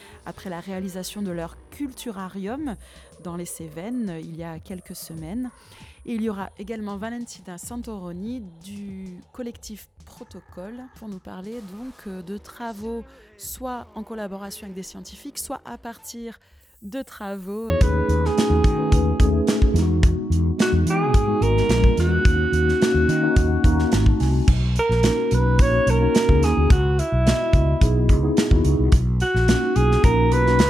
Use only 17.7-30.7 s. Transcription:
Already playing: tine electric piano B3 D#4 E4 F#4 G#4, alto saxophone C#5
17.81 fretless electric bass D#2, tine electric piano A3 C#4 D#4 G#4, alto saxophone B4, kick, closed hi-hat
18.08 fretless electric bass D#2, closed hi-hat
18.25 alto saxophone G#4, snare
18.36 tine electric piano A3 C#4 D#4 F#4, snare, closed hi-hat
18.50 fretless electric bass D#2
18.64 fretless electric bass D#3, kick, closed hi-hat
18.78 tine electric piano A3 C#4 D#4 B4
18.92 fretless electric bass D#2, kick, closed hi-hat
19.20 fretless electric bass D#2, tine electric piano A3 C#4 D#4 G#4, kick, closed hi-hat
19.47 snare, closed hi-hat
19.62 kick
19.74 fretless electric bass E2, tine electric piano G#3 B3 D#4 E4, snare, closed hi-hat
19.82 tine electric piano F#4
20.03 kick, closed hi-hat
20.30 fretless electric bass E2, closed hi-hat
20.58 tine electric piano G#3 B3 D#4 F#4, snare, closed hi-hat
20.62 alto saxophone F#4
20.72 fretless electric bass E2
20.86 fretless electric bass E3, closed hi-hat
20.90 alto saxophone G#4
21.14 fretless electric bass G#2, kick, closed hi-hat
21.27 tine electric piano G#3 B3 D#4 F#4
21.41 fretless electric bass G#1, alto saxophone A#4, closed hi-hat
21.57 snare
21.69 fretless electric bass A#1, tine electric piano G#3 B3 C#4 F4, snare, closed hi-hat
21.77 tine electric piano D4
21.84 kick
21.97 fretless electric bass E2, alto saxophone F#4, snare, closed hi-hat
22.25 fretless electric bass D#2, tine electric piano A#3 C#4 D#4 F#4, kick, closed hi-hat
22.52 fretless electric bass D#2, closed hi-hat
22.69 snare
22.81 tine electric piano A#3 C#4 D#4 F#4, snare, closed hi-hat
22.94 fretless electric bass D#2
23.08 fretless electric bass D#3, tine electric piano D#5, closed hi-hat
23.22 tine electric piano A#3 C#4 D#4 F#4
23.36 fretless electric bass D#2, tine electric piano F#5, kick, closed hi-hat
23.64 fretless electric bass D#2, tine electric piano A#3 C#4 D#4 F#4 A#5, kick, closed hi-hat
23.79 snare
23.92 fretless electric bass G#1, tine electric piano A3 C4 D#4 F4 A5, snare, closed hi-hat
24.00 tine electric piano F#4
24.06 kick
24.20 fretless electric bass C2, tine electric piano G#5, snare, open hi-hat
24.48 fretless electric bass B1, kick, crash
24.76 alto saxophone A#4, closed hi-hat
24.89 fretless electric bass A#1, snare
25.03 tine electric piano A#3 C#4 D#4 F#4, snare, closed hi-hat
25.31 fretless electric bass B1, alto saxophone B4, closed hi-hat
25.59 fretless electric bass A#1, tine electric piano A#3 C#4 D#4 F#4, alto saxophone C#5, kick, closed hi-hat
25.87 fretless electric bass B1, alto saxophone A#4, closed hi-hat
26.01 tine electric piano A#3 C#4 D#4 F#4
26.15 snare, closed hi-hat
26.28 fretless electric bass C#2, tine electric piano A#3 C#4 D#4 G#4, kick
26.43 fretless electric bass D#2, alto saxophone G#4, snare, closed hi-hat
26.57 fretless electric bass D2
26.70 fretless electric bass C#2, alto saxophone F#4, kick, closed hi-hat
26.99 alto saxophone E4, closed hi-hat
27.12 fretless electric bass B1
27.26 tine electric piano B3 E4 F#4 D#5, snare, closed hi-hat
27.53 fretless electric bass C#2, kick, closed hi-hat
27.81 fretless electric bass B1, tine electric piano B3 D#4 E4 G#4, kick, closed hi-hat
28.09 fretless electric bass C#2, kick, closed hi-hat
28.23 tine electric piano B3 D#4 E4 G#4
28.37 snare, closed hi-hat
28.51 fretless electric bass D#2, tine electric piano B3 D#4 E4 F#4, kick
28.65 fretless electric bass C#2, closed hi-hat
28.79 fretless electric bass C2
28.92 fretless electric bass B1, kick, closed hi-hat
29.20 alto saxophone F#4, closed hi-hat
29.34 fretless electric bass A#1, snare
29.48 tine electric piano A#3 C#4 D#4 F4, snare, closed hi-hat
29.56 tine electric piano F#4
29.76 fretless electric bass B1, alto saxophone G#4, closed hi-hat
29.91 snare
30.04 fretless electric bass A#1, tine electric piano A#3 C#4 D#4 F#4, alto saxophone A#4, kick, closed hi-hat
30.31 fretless electric bass B1, alto saxophone B4, closed hi-hat
30.46 tine electric piano A#3 C#4 D#4 F#4, snare
30.59 fretless electric bass C#2, snare, closed hi-hat

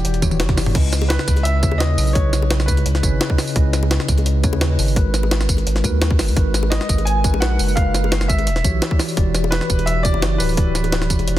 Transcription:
Already playing: tine electric piano E3 E4 F#4 G4 D5 F#5, grand piano G4
0.05 sub bass E1, closed hi-hat
0.14 closed hi-hat
0.21 tine electric piano E3 E4 F#4 G4 C#5, kick, closed hi-hat, high tom, tambourine
0.31 sub bass D1, high tom, tambourine
0.39 sub bass F#1, snare, closed hi-hat
0.48 tine electric piano E3 E4 F#4 G4 D5, kick, snare, mid tom
0.57 snare, open hi-hat, tambourine
0.66 mid tom
0.73 sub bass C#2, tine electric piano C#3 C#4 E4 B4 D#5, kick, closed hi-hat, crash
0.93 snare, closed hi-hat, tambourine
1.02 high bongo
1.09 grand piano B4, snare, closed hi-hat
1.19 snare
1.28 sub bass C#2, kick, closed hi-hat, tambourine
1.36 closed hi-hat, high bongo
1.43 grand piano E5, closed hi-hat
1.62 tine electric piano C#3 C#4 E4 B4 C#5, kick, closed hi-hat, tambourine
1.72 sub bass D#2, high bongo
1.78 grand piano D#5, snare, closed hi-hat
1.88 tine electric piano C#3 C#4 E4 B4 D#5
1.98 sub bass B1, open hi-hat, tambourine
2.07 tambourine
2.13 tine electric piano C#3 C#4 E4 B4 D#5, grand piano C#5, kick, closed hi-hat
2.33 snare, closed hi-hat, tambourine
2.42 high bongo
2.51 snare, closed hi-hat
2.60 snare, tambourine
2.66 sub bass C#2, grand piano B4, kick, closed hi-hat, tambourine
2.77 closed hi-hat, high bongo
2.86 sub bass C#2, closed hi-hat
2.95 snare, closed hi-hat
3.02 sub bass G#1, tine electric piano C#3 C#4 E4 B4 C#5, kick, closed hi-hat, tambourine
3.21 snare, closed hi-hat
3.29 tine electric piano C#3 C#4 E4 B4 D#5, kick
3.38 snare, open hi-hat, tambourine
3.47 tambourine
3.54 sub bass C#2, tine electric piano C#3 C#4 E4 B4 D#5, kick, closed hi-hat
3.73 snare, closed hi-hat, tambourine
3.83 high bongo
3.91 snare, closed hi-hat
4.00 snare
4.08 sub bass C#2, kick, closed hi-hat, tambourine
4.18 closed hi-hat, high bongo
4.26 closed hi-hat
4.43 tine electric piano C#3 C#4 E4 B4 C#5, kick, closed hi-hat, tambourine
4.53 sub bass D#2, high bongo
4.61 snare, closed hi-hat
4.69 tine electric piano C#3 C#4 E4 B4 D#5
4.79 sub bass G#1, open hi-hat, tambourine
4.88 tambourine
4.95 tine electric piano G#3 D#4 F#4 A#4 B4, kick, closed hi-hat
5.14 snare, closed hi-hat, tambourine
5.23 high bongo
5.31 snare, closed hi-hat
5.41 snare, tambourine
5.49 sub bass G#1, kick, closed hi-hat, tambourine
5.57 closed hi-hat, high bongo
5.67 sub bass G#1, closed hi-hat
5.76 snare, closed hi-hat
5.82 sub bass D#2, tine electric piano G#3 D#4 F#4 A#4 B4, kick, closed hi-hat, tambourine
6.02 snare, closed hi-hat
6.11 kick
6.19 sub bass F#1, snare, open hi-hat, tambourine
6.28 sub bass D#2, tambourine
6.35 sub bass G#1, tine electric piano G#3 D#4 F#4 A#4 B4, kick, closed hi-hat
6.54 snare, closed hi-hat, tambourine
6.63 high bongo
6.70 grand piano D#5, snare, closed hi-hat
6.81 snare
6.89 sub bass G#1, kick, closed hi-hat, tambourine
6.98 closed hi-hat, high bongo
7.05 grand piano G#5, closed hi-hat
7.23 tine electric piano G#3 D#4 F#4 A#4 B4, kick, closed hi-hat, tambourine
7.33 sub bass A#1, high bongo
7.40 grand piano F#5, snare, closed hi-hat
7.50 tine electric piano G#3 D#4 F#4 A#4 B4
7.59 sub bass F#1, open hi-hat, tambourine
7.68 tambourine
7.75 tine electric piano G#3 D#4 F#4 A#4 B4, grand piano F5, kick, closed hi-hat
7.94 snare, closed hi-hat, tambourine
8.04 high bongo
8.12 snare, closed hi-hat
8.21 snare, tambourine
8.28 sub bass G#1, grand piano E5, kick, closed hi-hat, tambourine
8.39 closed hi-hat, high bongo
8.47 sub bass E1, closed hi-hat
8.56 snare, closed hi-hat
8.64 sub bass B1, tine electric piano E3 E4 F#4 G4 C#5, kick, closed hi-hat, tambourine
8.82 snare, closed hi-hat
8.90 tine electric piano E3 E4 F#4 G4 D5, kick
8.99 snare, open hi-hat, tambourine
9.08 tambourine
9.15 sub bass E1, tine electric piano E3 E4 F#4 G4 D5, kick, closed hi-hat
9.35 snare, closed hi-hat, tambourine
9.44 high bongo
9.51 grand piano B4, snare, closed hi-hat
9.61 snare
9.70 sub bass E1, kick, closed hi-hat, tambourine
9.79 closed hi-hat, high bongo
9.86 grand piano E5, closed hi-hat
10.03 tine electric piano E3 E4 F#4 G4 C#5, grand piano D5, kick, closed hi-hat, tambourine
10.14 sub bass F#1, high bongo
10.22 snare, closed hi-hat
10.31 tine electric piano E3 E4 F#4 G4 D5
10.38 sub bass D1, grand piano B4, open hi-hat, tambourine
10.49 tambourine
10.56 tine electric piano E3 E4 F#4 G4 D5, kick, closed hi-hat
10.75 snare, closed hi-hat, tambourine
10.84 closed hi-hat, high bongo
10.92 snare, closed hi-hat
11.02 snare, closed hi-hat
11.10 sub bass E1, kick, closed hi-hat, tambourine
11.19 closed hi-hat, high bongo
11.28 sub bass E1, closed hi-hat

